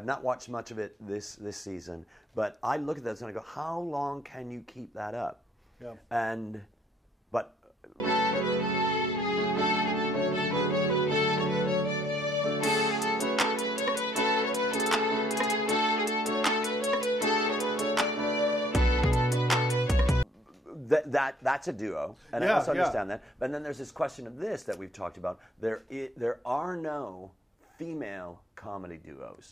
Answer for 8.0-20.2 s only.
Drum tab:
CC |------------------------------------------------|------------------------------------------------|------------------------------------------------|x-----------------------------------------------|
HH |------------------------------------------------|------------------------------------------------|------------------------------------------------|x-----------x-----x-----x-----x-----x-----x-----|
CP |------------------------------------------------|------------------------------------------------|------------------------------------------------|------------------------x-----------------------|
SD |------------------------------------------------|------------------------------------------------|------------------------------------------------|---------------------------------------r--------|
BD |------------------------------------------------|------------------------------------------------|------------------------------------------------|------------------------------------------------|

CC |------------------------------------------------|------------------------------------------------|------------------------------------------------|------------------------------------------------|
HH |x-----------x-----x-x-x-x-----------x-x-x-x-----|x-----------x-----x-----x-----x-----x-----x-----|x-----------x-----x-----x-----------------------|x-----------x-----x-----x-----x-----x-----x-----|
CP |------------------------x-----------------------|------------------------x-----------------------|------------------------x-----------------------|------------------------x-----------------------|
SD |---------------------------------------r--------|---------------------------------------r--------|------------------------------------------------|---------------------------------------r--------|
BD |------------------------------------------------|------------------------------------------------|------------------------------------------------|o--------o--------------------------o-----o-----|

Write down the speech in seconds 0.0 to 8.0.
not watched much of it this this season, but I look at this and I go, how long can you keep that up? Yeah. And, but